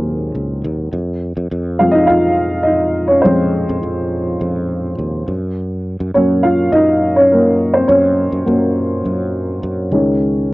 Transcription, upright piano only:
Already playing: D#3 F#3 G#3 A#3 C4 G#4 A#4 C5
1.79 F3 G#3 C4 F4 F5
1.91 D#4 D#5
2.07 F4 F5
2.63 D#4 D#5
3.08 C#4 C#5
3.22 F3 G#3 C4 C5
6.14 F#3 A#3 C#4 C#5
6.43 F4 F5
6.72 D#4 D#5
7.16 C#4 C#5
7.32 A#3 A#4
7.74 C4 C5
7.88 C#4 C#5
8.46 F#3 A#3 C#4
9.92 D#3 G#3 C#4

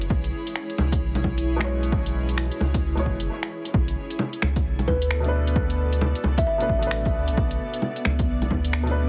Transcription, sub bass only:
0.10 B1
0.79 C#2
1.02 B1
1.24 B1
2.61 C#2
3.06 F#1
3.74 B1
4.43 C#2
4.65 B1
4.88 D2
6.24 C#2
6.69 A1
7.15 D2
7.29 B1
7.37 B1
8.06 C#2
8.29 B1
8.51 D2

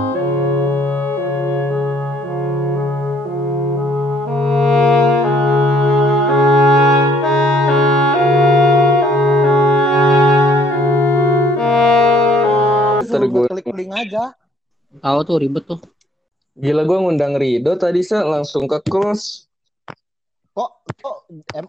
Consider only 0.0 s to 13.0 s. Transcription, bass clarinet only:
0.14 C#3
1.19 C#3
2.23 C#3
3.24 C#3
4.25 C#3
5.23 C#3
6.28 C#3
7.23 C#3
8.13 C#3
9.02 C#3
9.86 C#3
10.71 C#3
11.57 C3
12.44 C3

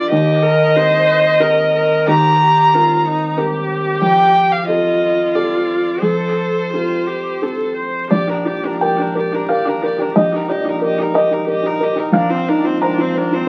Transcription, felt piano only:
Already playing: A#1 D4 F4 A#4
0.12 D#2
0.75 C4 G4 A#4
1.40 C4 G4 A#4
2.07 D#2
2.74 C4 G4 A#4
3.37 C4 G4 A#4
4.02 F2
4.67 C4 G4 A4
5.35 C4 G4 A4
6.02 F2
6.73 C4 G4 A4
7.42 C4 G4 A4
8.11 A#1 D5
8.27 G4
8.45 F4
8.65 G4
8.81 A#4 G5
8.99 G4
9.15 A#4
9.34 G4
9.49 A#4 F5
9.68 G4
9.83 A#4
9.99 G4
10.16 A#1 D#5
10.34 G4
10.49 F4 D5
10.65 G4
10.82 A#4
10.99 G4
11.14 A#4 D#5
11.31 G4
11.47 A#4
11.63 G4
11.80 A#4
11.96 G4
12.12 A#1 F5
12.30 F4
12.49 D#4
12.64 F4
12.82 C5 A#5
12.98 F4
13.15 C5
13.32 F4

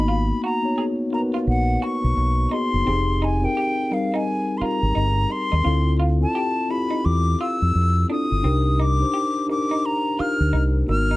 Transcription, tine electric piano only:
Already playing: A#3 B3 D#4 F#4
0.63 B3 D#4 F#4 C#5
1.11 B3 D#4 F#4 A#4
1.20 B4
2.50 B3 D#4 F#4 G#4
2.85 C4 D#4 G4 G#4
3.42 C4 D#4 G4 A#4
3.90 G3 C4 D#4 A#4
4.60 C4 D#4 G4 A#4
5.64 C4 E4 F4 A4
6.20 C4 E4 F4 A4
6.69 C4 E4 F4 G4
8.08 C4 E4 F4 A4
8.43 D4 D#4 G4 A#4
9.00 D4 D#4 G4 C5
9.47 D4 D#4 G4 A#4
10.17 D4 D#4 G4 A#4
10.87 A#3 D#4 F#4 A#4
10.93 B3

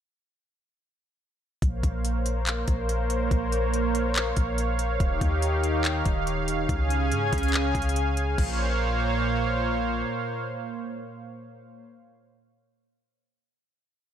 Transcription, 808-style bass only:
1.62 A#1
1.83 A#1
2.68 A#1
3.31 A#1
4.37 A#1
5.00 D#1
5.21 D#2
6.06 D#1
6.69 C#2
7.12 G#2
7.33 C#2
7.75 C#2
8.38 A#1

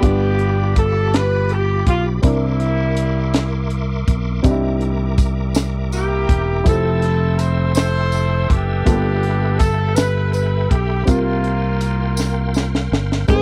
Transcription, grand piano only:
0.00 G2 B3 D4 F4 G4
2.22 C3 C4 D4 E4 A#4
4.43 C3 C4 D4 D#4 G4
4.51 E4
6.64 F3 E4 G4 A4
8.85 G2 A#3 F4 G4 A4
8.92 B3
11.05 C3 C4 F4 G4 A#4
13.28 G#2 C4 D#4 G#4 A#4
13.36 C5

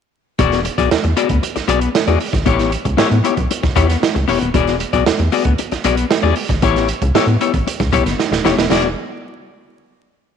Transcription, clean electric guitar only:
0.39 B3 F#4 G#4 D5
0.65 muted clean electric guitar stroke
0.78 B3 F#4 G#4 D5
0.91 muted clean electric guitar stroke
1.04 muted clean electric guitar stroke
1.17 B3 F#4 G#4 D5
1.30 muted clean electric guitar stroke
1.42 muted clean electric guitar stroke
1.56 muted clean electric guitar stroke
1.68 B3 F#4 G#4 D5
1.82 muted clean electric guitar stroke
1.94 muted clean electric guitar stroke
2.08 B3 F#4 G#4 D5
2.21 muted clean electric guitar stroke
2.33 muted clean electric guitar stroke
2.46 B3 E4 G4 C#5
2.85 muted clean electric guitar stroke
2.97 B3 E4 G4 C#5
3.11 muted clean electric guitar stroke
3.24 B3 E4 G4 C#5
3.36 muted clean electric guitar stroke
3.51 muted clean electric guitar stroke
3.63 muted clean electric guitar stroke
3.76 B3 E4 G4 C#5
3.89 muted clean electric guitar stroke
4.02 muted clean electric guitar stroke
4.15 muted clean electric guitar stroke
4.28 B3 E4 G4 C#5
4.41 muted clean electric guitar stroke
4.54 B3 F#4 G#4 D5
4.80 muted clean electric guitar stroke
4.93 B3 F#4 G#4 D5
5.06 muted clean electric guitar stroke
5.19 muted clean electric guitar stroke
5.32 B3 F#4 G#4 D5
5.45 muted clean electric guitar stroke
5.59 muted clean electric guitar stroke
5.72 muted clean electric guitar stroke
5.85 B3 F#4 G#4 D5
5.98 muted clean electric guitar stroke
6.10 muted clean electric guitar stroke
6.23 B3 F#4 G#4 D5
6.36 muted clean electric guitar stroke
6.50 muted clean electric guitar stroke
6.62 B3 E4 G4 C#5
7.02 muted clean electric guitar stroke
7.15 B3 E4 G4 C#5
7.29 muted clean electric guitar stroke
7.41 B3 E4 G4 C#5
7.54 muted clean electric guitar stroke
7.67 muted clean electric guitar stroke
7.80 muted clean electric guitar stroke
7.92 B3 E4 G4 C#5
8.06 muted clean electric guitar stroke
8.19 muted clean electric guitar stroke
8.32 muted clean electric guitar stroke
8.45 B3 E4 G4 C#5
8.57 muted clean electric guitar stroke
8.70 B3 F#4 G#4 D5

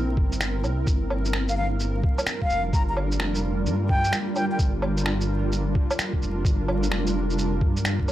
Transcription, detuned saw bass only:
Already playing: A#1
0.17 G1
0.64 C2
0.87 G1
2.50 F1
2.73 G1
3.19 F1
3.66 G2
4.59 G1
6.22 F1
6.45 G1
6.92 F1
7.61 G2
8.08 G1

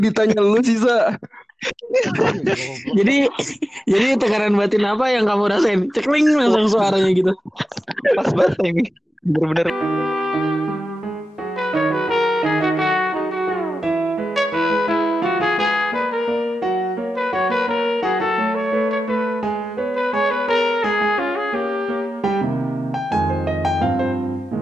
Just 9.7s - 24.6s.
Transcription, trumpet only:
Already playing: G4
11.57 B4
11.75 C#5
11.92 B4
12.09 A#4
12.44 G#4
12.62 F#4
12.78 F#4
13.13 D#4
13.31 F#4
14.36 C#5
14.53 B4
14.88 E4
15.23 F#4
15.41 G#4
15.59 G#4
15.94 B4
16.12 A#4
17.16 B4
17.33 C#5
17.50 B4
17.68 A#4
18.03 G#4
18.20 A4
18.55 C#5
18.91 C#5
19.08 B4
19.95 B4
20.13 C#5
20.30 B4
20.48 A#4
20.83 G#4
21.19 F4
21.36 G#4
21.54 G4

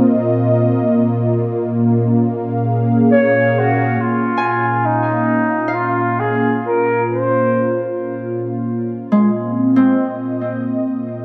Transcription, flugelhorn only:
3.12 C#5
3.59 F#4
4.01 F4
4.85 D#4
5.74 F4
6.20 G#4
6.66 A#4
7.09 C5

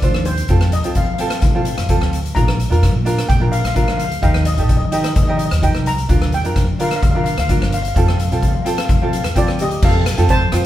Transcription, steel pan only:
Already playing: D5
0.26 C5
0.73 D#5
0.97 F5
1.06 F5
1.14 F5
1.20 F5
1.27 F5
1.34 F5
1.41 F5
1.48 F5
1.56 F5
1.62 F5
1.68 F5
1.77 F5
1.84 F5
1.92 F5
2.35 A#5
3.29 G5
3.52 F5
3.60 F5
3.67 F5
3.75 F5
3.83 F5
3.91 F5
3.98 F5
4.05 F5
4.23 F5
4.46 D#5
4.54 D#5
4.62 D#5
4.70 D#5
4.77 D#5
4.85 D#5
4.93 D#5
5.00 D#5
5.08 D#5
5.15 D#5
5.23 D#5
5.30 D#5
5.37 D#5
5.46 D#5
5.64 G5
5.87 A#5
6.34 G5
6.81 F5
6.89 F5
6.96 F5
7.03 F5
7.11 F5
7.17 F5
7.24 F5
7.39 F5
7.74 F5
7.82 F5
7.88 F5
7.95 F5
8.04 F5
8.10 F5
8.17 F5
8.25 F5
8.33 F5
8.39 F5
8.48 F5
8.55 F5
8.62 F5
8.78 F5
8.85 F5
8.94 F5
9.02 F5
9.09 F5
9.17 F5
9.37 F4 D5
9.61 G4 D#5
9.84 A4 F5
10.30 C5 A5

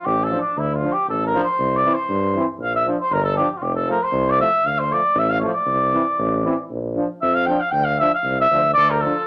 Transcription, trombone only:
0.30 F3
0.83 F3
1.34 F3
1.85 E3
2.35 E3
2.87 F3
3.38 F3
3.88 F3
4.38 F3
4.91 F3
5.42 F3
5.93 E3
6.44 E3
6.96 F3
7.48 F3
8.00 F3
8.51 F3
9.03 F3

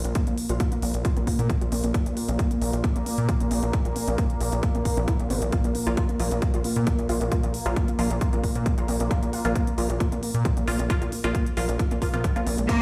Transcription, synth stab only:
5.53 F3 A#3 F4
5.87 F3 A#3 F4
6.20 F3 A#3 F4
7.09 F3 A#3 F4
7.32 F3 A#3 F4
7.66 F3 A#3 F4
7.99 F3 A#3 F4
9.11 F3 A#3 F4
9.45 F3 A#3 F4
9.78 F3 A#3 F4
10.68 F3 A#3 F4
10.90 F3 A#3 F4
11.24 F3 A#3 F4
11.57 F3 A#3 F4
12.02 F3 A#3 F4
12.14 F3 A#3 F4
12.36 F3 A#3 F4
12.69 F3 A#3 F4

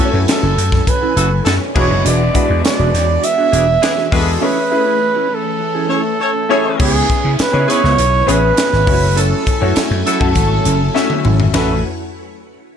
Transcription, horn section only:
1.16 E4 F#4 A4
1.45 E4 F#4 A4
1.74 B3 D4 G#4
3.53 B3 D4 G#4
3.82 B3 D4 G#4
4.12 F#4 G#4 B4
5.90 C#4 A4 C#5
6.20 C#4 A4 C#5
6.50 E4 G#4 C#5
6.80 E4 G#4 B4
7.68 E4 G#4 B4
9.16 E4 F#4 A4
10.06 E4 F#4 A4
11.54 F#3 E4 B4

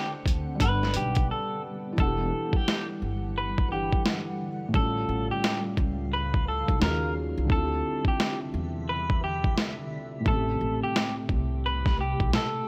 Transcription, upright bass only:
0.26 D2
0.60 G1
0.96 B1
1.98 E1
3.02 G1
4.74 A1
5.09 A1
5.78 C#2
6.69 B1
6.81 D#2
7.38 C2
7.50 D2
8.54 E2
10.26 A1
10.61 A1
11.29 C2
12.20 B1

